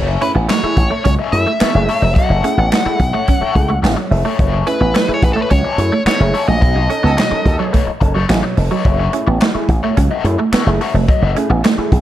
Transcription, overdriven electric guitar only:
0.00 0.20 C#4 medium
0.00 0.20 E4 medium
0.00 0.20 A4 medium
0.00 0.20 C#5 medium
0.36 muted overdriven electric guitar stroke soft
0.49 muted overdriven electric guitar stroke soft
0.64 muted overdriven electric guitar stroke soft
0.91 1.04 C#4 medium
0.91 1.05 E4 medium
0.91 1.05 A4 medium
0.91 1.05 C#5 medium
1.06 muted overdriven electric guitar stroke soft
1.19 1.32 C#4 medium
1.19 1.33 E4 medium
1.19 1.33 A4 medium
1.19 1.34 D#5 medium
1.34 muted overdriven electric guitar stroke soft
1.47 muted overdriven electric guitar stroke soft
1.61 1.77 C#4 medium
1.61 1.75 E4 medium
1.61 1.74 A4 medium
1.61 1.74 C#5 medium
1.75 muted overdriven electric guitar stroke medium
1.89 2.01 C#4 medium
1.89 2.02 E4 medium
1.89 2.02 A4 medium
1.89 2.02 C#5 medium
2.03 muted overdriven electric guitar stroke medium
2.17 2.42 C#4 medium
2.17 2.43 E4 medium
2.17 2.43 A4 loud
2.17 2.43 D#5 medium
2.58 muted overdriven electric guitar stroke soft
2.73 muted overdriven electric guitar stroke soft
2.86 muted overdriven electric guitar stroke soft
3.13 3.26 C#4 medium
3.13 3.26 E4 medium
3.13 3.27 A4 medium
3.13 3.27 C#5 medium
3.27 muted overdriven electric guitar stroke soft
3.41 3.54 C#4 medium
3.41 3.54 E4 medium
3.41 3.54 A4 medium
3.41 3.55 C#5 medium
3.55 muted overdriven electric guitar stroke soft
3.68 muted overdriven electric guitar stroke medium
3.82 muted overdriven electric guitar stroke soft
3.96 muted overdriven electric guitar stroke medium
4.25 4.37 C#4 medium
4.25 4.38 E4 medium
4.25 4.38 A4 medium
4.25 4.38 C#5 medium
4.38 4.64 C#4 medium
4.38 4.65 E4 medium
4.38 4.65 A4 medium
4.38 4.65 C#5 medium
4.80 muted overdriven electric guitar stroke soft
4.94 muted overdriven electric guitar stroke soft
5.08 muted overdriven electric guitar stroke soft
5.37 5.49 C#4 medium
5.37 5.49 E4 medium
5.37 5.50 A4 medium
5.37 5.50 C#5 medium
5.50 muted overdriven electric guitar stroke soft
5.64 5.77 C#4 medium
5.64 5.78 E4 medium
5.64 5.78 A4 medium
5.64 5.79 D#5 medium
5.79 muted overdriven electric guitar stroke soft
5.92 muted overdriven electric guitar stroke soft
6.06 6.22 C#4 medium
6.06 6.20 E4 medium
6.06 6.19 A4 medium
6.06 6.19 C#5 loud
6.20 muted overdriven electric guitar stroke soft
6.34 6.46 C#4 medium
6.34 6.47 E4 medium
6.34 6.47 A4 medium
6.34 6.46 C#5 medium
6.47 muted overdriven electric guitar stroke soft
6.61 6.87 B3 medium
6.61 6.88 D#4 medium
6.61 6.88 A4 medium
6.61 6.88 D#5 medium
7.03 muted overdriven electric guitar stroke soft
7.17 muted overdriven electric guitar stroke soft
7.31 muted overdriven electric guitar stroke medium
7.59 7.71 B3 medium
7.59 7.72 D#4 medium
7.59 7.72 A4 medium
7.59 7.72 C#5 medium
7.72 7.89 B3 medium
7.72 7.89 D#4 medium
7.72 7.89 A4 medium
7.72 7.89 C#5 loud
8.00 muted overdriven electric guitar stroke soft
8.14 8.28 B3 soft
8.14 8.28 D#4 medium
8.14 8.28 A4 medium
8.14 8.27 C#5 medium
8.29 muted overdriven electric guitar stroke soft
8.43 muted overdriven electric guitar stroke medium
8.71 8.84 B3 medium
8.71 8.85 D#4 medium
8.71 8.85 A4 medium
8.71 8.85 C#5 medium
8.85 9.11 A3 medium
8.85 9.11 E4 medium
8.85 9.11 F#4 medium
8.85 9.11 C#5 loud
9.27 muted overdriven electric guitar stroke soft
9.41 muted overdriven electric guitar stroke soft
9.54 muted overdriven electric guitar stroke medium
9.83 9.95 A3 medium
9.83 9.95 E4 medium
9.83 9.96 F#4 medium
9.83 9.96 C#5 medium
9.96 muted overdriven electric guitar stroke soft
10.11 10.23 A3 medium
10.11 10.24 E4 medium
10.11 10.24 F#4 medium
10.11 10.25 D#5 medium
10.25 muted overdriven electric guitar stroke soft
10.38 muted overdriven electric guitar stroke soft
10.53 10.68 A3 medium
10.53 10.66 E4 medium
10.53 10.66 F#4 medium
10.53 10.65 C#5 medium
10.66 muted overdriven electric guitar stroke soft
10.81 10.93 A3 medium
10.81 10.93 E4 medium
10.81 10.93 F#4 medium
10.81 10.94 C#5 medium
10.95 muted overdriven electric guitar stroke soft
11.08 11.34 A3 medium
11.08 11.34 E4 medium
11.08 11.34 F#4 loud
11.08 11.34 D#5 loud
11.50 muted overdriven electric guitar stroke soft
11.64 muted overdriven electric guitar stroke soft
11.78 muted overdriven electric guitar stroke soft

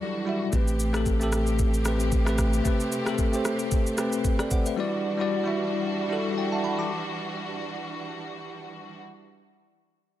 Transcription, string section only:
0.00 0.49 E3 medium
0.00 0.49 G3 medium
0.00 0.49 D4 medium
0.00 0.49 F#4 medium
0.53 4.73 C3 medium
0.53 4.74 A3 medium
0.53 4.73 C4 medium
0.53 4.73 G4 medium
4.78 8.98 E3 medium
4.78 8.98 G3 medium
4.78 8.98 D4 medium
4.78 8.98 F#4 medium

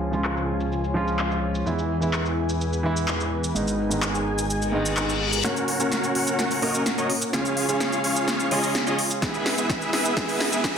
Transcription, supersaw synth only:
5.44 5.77 C#4 medium
5.44 5.77 F#4 medium
5.44 5.77 A#4 medium
5.44 5.77 C#5 medium
5.44 5.77 F#5 medium
5.80 6.12 C#4 medium
5.80 6.12 F#4 medium
5.80 6.12 A#4 medium
5.80 6.12 C#5 medium
5.80 6.12 F#5 loud
6.15 6.60 C#4 medium
6.15 6.60 F#4 medium
6.15 6.60 A#4 medium
6.15 6.60 C#5 medium
6.15 6.60 F#5 medium
6.62 6.83 C#4 loud
6.62 6.83 F#4 medium
6.62 6.83 A#4 medium
6.62 6.83 C#5 medium
6.62 6.83 D#5 loud
6.98 7.11 C#4 medium
6.98 7.11 F#4 medium
6.98 7.11 A#4 medium
6.98 7.11 C#5 medium
6.98 7.11 D#5 loud
7.33 7.66 C#4 medium
7.33 7.66 F4 medium
7.33 7.66 G#4 medium
7.33 7.66 C#5 medium
7.33 7.66 F5 loud
7.69 8.01 C#4 medium
7.69 8.01 F4 medium
7.69 8.01 G#4 medium
7.69 8.01 C#5 medium
7.69 8.01 F5 medium
8.04 8.49 C#4 medium
8.04 8.49 F4 medium
8.04 8.49 G#4 medium
8.04 8.49 C#5 medium
8.04 8.49 F5 medium
8.51 8.72 C#4 loud
8.51 8.72 F4 medium
8.51 8.72 G#4 medium
8.51 8.72 C#5 medium
8.51 8.72 D#5 loud
8.87 9.00 C#4 medium
8.87 9.00 F4 medium
8.87 9.00 G#4 medium
8.87 9.00 C#5 medium
8.87 9.00 D#5 loud
9.22 9.55 B3 medium
9.22 9.55 E4 medium
9.22 9.55 G#4 medium
9.22 9.55 B4 medium
9.22 9.55 E5 medium
9.58 9.90 B3 medium
9.58 9.90 E4 medium
9.58 9.90 G#4 medium
9.58 9.90 B4 medium
9.58 9.90 E5 medium
9.93 10.15 B3 medium
9.93 10.15 E4 medium
9.93 10.15 G#4 medium
9.93 10.15 B4 medium
9.93 10.15 E5 medium
10.17 10.49 B3 medium
10.17 10.49 E4 medium
10.17 10.49 G#4 medium
10.17 10.49 B4 medium
10.17 10.49 E5 medium
10.52 10.77 B3 medium
10.52 10.77 E4 medium
10.52 10.77 G#4 medium
10.52 10.77 B4 medium
10.52 10.77 E5 medium

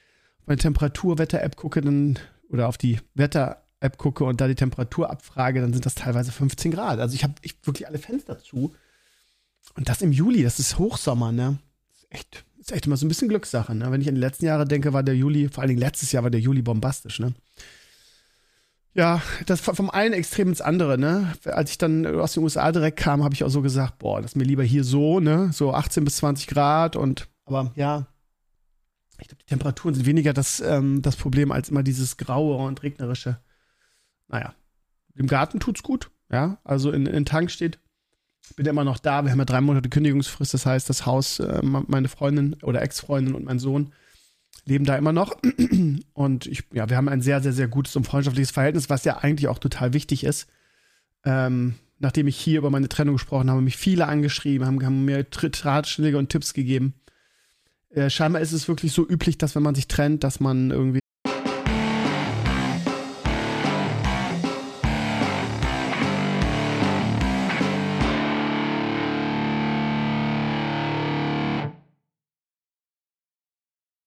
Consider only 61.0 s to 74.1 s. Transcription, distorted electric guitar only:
61.67 62.05 D2 medium
61.67 62.06 A2 loud
61.67 62.05 D3 loud
62.05 62.25 G2 medium
62.05 62.25 D3 medium
62.05 62.26 G3 loud
62.25 62.42 D2 medium
62.25 62.42 A2 medium
62.45 62.65 C3 medium
62.45 62.65 G3 medium
62.45 62.66 C4 medium
63.25 63.64 D2 medium
63.25 63.65 A2 loud
63.25 63.64 D3 loud
63.64 63.84 G2 medium
63.64 63.85 D3 loud
63.64 63.85 G3 loud
63.86 64.01 D2 medium
63.86 64.02 A2 medium
64.05 64.24 C3 medium
64.05 64.24 G3 loud
64.05 64.25 C4 medium
64.83 65.23 D2 medium
64.83 65.23 A2 medium
64.83 65.24 D3 loud
65.23 65.43 G2 loud
65.23 65.43 D3 medium
65.23 65.44 G3 medium
65.43 65.59 D2 medium
65.43 65.59 A2 medium
65.63 65.83 C3 medium
65.63 65.83 G3 medium
65.63 65.83 C4 medium
66.03 66.41 G2 medium
66.03 66.42 D3 medium
66.03 66.43 G3 loud
66.42 66.80 D2 loud
66.42 66.82 A2 loud
66.42 66.81 D3 loud
66.81 67.00 G2 medium
66.81 67.00 D3 medium
66.81 67.01 G3 medium
67.00 67.17 D2 medium
67.00 67.17 A2 medium
67.21 67.40 C3 medium
67.21 67.41 G3 loud
67.21 67.41 C4 medium
67.60 67.99 G2 medium
67.60 68.00 D3 medium
67.60 68.00 G3 loud
68.00 71.56 D2 loud
68.00 71.58 A2 medium
68.00 71.60 D3 loud

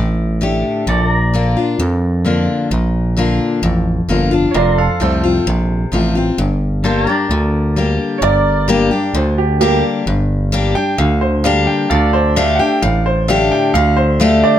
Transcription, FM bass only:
0.00 0.64 A1 medium
0.87 1.56 A#1 medium
1.79 2.48 F2 medium
2.71 3.40 A#1 medium
3.62 4.02 A1 medium
4.08 4.48 G1 medium
4.55 4.89 F1 medium
5.00 5.39 C2 medium
5.47 5.86 A#1 medium
5.92 6.31 A1 medium
6.38 7.07 G1 medium
7.30 7.99 D2 medium
8.22 8.91 G1 loud
9.14 9.83 D2 medium
10.06 10.75 G1 loud
10.98 11.67 D2 medium
11.91 12.60 D2 medium
12.82 13.52 A1 medium
13.74 14.43 D2 medium

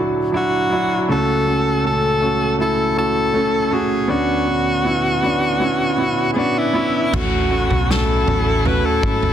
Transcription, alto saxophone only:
0.37 1.07 F#4 medium
1.12 1.82 A4 medium
1.86 2.56 A4 medium
2.61 2.95 A4 medium
2.98 3.75 A4 medium
3.73 4.12 G#4 medium
4.10 6.32 F#4 medium
6.33 6.40 G#4 soft
6.38 6.60 F#4 medium
6.58 7.17 E4 medium
7.15 7.92 F#4 medium
7.91 8.68 A4 medium
8.67 8.87 B4 medium
8.85 9.32 A4 medium

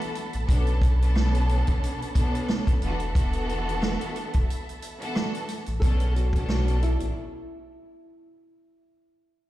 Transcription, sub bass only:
0.34 0.45 A1 loud
0.49 1.63 B1 loud
1.68 1.79 A1 loud
2.82 3.97 E1 loud
4.35 4.45 E1 loud
5.67 5.78 A1 medium
5.82 6.97 B1 loud
7.01 7.12 A1 medium

